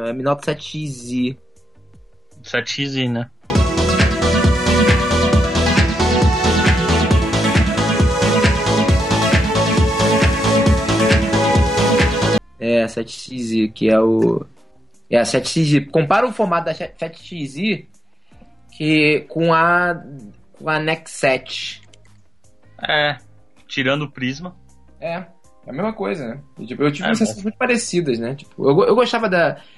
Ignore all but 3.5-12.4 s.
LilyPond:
<<
  \new Staff \with { instrumentName = "Supersaw synth" } { \time 4/4 \key a \major \tempo 4 = 135 <cis'' e''>16 e'16 e'16 <cis'' e''>16 e'16 e'16 <b' d''>2~ <b' d''>16 r16 | <b' d''>16 e'16 e'16 <gis' b'>16 e'16 e'16 <fis' a'>2~ <fis' a'>16 r16 | <a' cis''>16 e'16 e'16 <a' cis''>16 e'16 e'16 <gis' b'>2~ <gis' b'>16 r16 | <cis'' e''>16 a'16 a'16 <cis'' e''>16 a'16 a'16 <a' cis''>2~ <a' cis''>16 r16 |
<a' cis''>16 e'16 e'16 <a' cis''>16 e'16 e'16 <gis' b'>2~ <gis' b'>16 r16 | }
  \new Staff \with { instrumentName = "Acid bass" } { \time 4/4 \key a \major a16 r16 a16 a16 a16 a16 a16 a16 a16 r16 gis16 a16 a,16 a16 a16 a16 | a16 r16 a16 a16 a16 a16 a16 a16 a16 r16 a16 gis16 r16 e16 a16 a16 | a16 r16 a16 a16 a16 gis16 a16 a16 a16 r16 gis16 a16 a,16 a16 a16 a16 | a16 r16 a16 a16 a16 gis16 a16 a16 a16 r16 gis16 a16 a,16 a16 a16 a16 |
a16 r16 a16 a16 a16 gis16 a16 a16 a16 r16 gis16 a16 a,16 a16 a16 a16 | }
  \new Staff \with { instrumentName = "String section" } { \time 4/4 \key a \major << { b1~ | b1 | <a cis'>1~ | <a cis'>1~ |
<a cis'>1 | } \\ { <e fis>1~ | <e fis>1~ | <e fis>1~ | <e fis>1~ |
<e fis>1 | } >> }
  \new Staff \with { instrumentName = "Analog synth bass" } { \clef bass \time 4/4 \key a \major r8 e,,8 r8 e,,8 r8 e,,8 r8 e,,8 | r8 e,,8 r8 e,,8 r8 e,,8 r8 e,8 | r8 a,,8 r8 a,,8 r8 a,,8 r8 a,,8 | r8 a,,8 r8 a,,8 r8 a,,8 r8 a,,8 |
r8 a,,8 r8 a,,8 r8 a,,8 r8 a,,8 | }
  \new DrumStaff \with { instrumentName = "Drums" } \drummode { \time 4/4 <hh bd>16 hh16 hho16 hh16 <hc hh bd>16 hh16 hho16 hh16 <hh bd>16 hh16 hho16 hh16 <hc hh bd>16 hh16 hho16 hh16 | <hh bd>16 hh16 hho16 hh16 <hc hh bd>16 hh16 hho16 hh16 <hh bd>16 hh16 hho16 hh16 <hc hh bd>16 hh16 hho16 hh16 | <hh bd>16 hh16 hho16 hh16 <hc hh bd>16 hh16 hho16 hh16 <hh bd>16 hh16 hho16 hh16 <hc hh bd>16 hh16 hho16 hh16 | <hh bd>16 hh16 hho16 hh16 <hc hh bd>16 hh16 hho16 hh16 <hh bd>16 hh16 hho16 hh16 <hc hh bd>16 hh16 hho16 hh16 |
<hh bd>16 hh16 hho16 hh16 <hc hh bd>16 hh16 hho16 hh16 <hh bd>16 hh16 hho16 hh16 <hc hh bd>16 hh16 hho16 hh16 | }
>>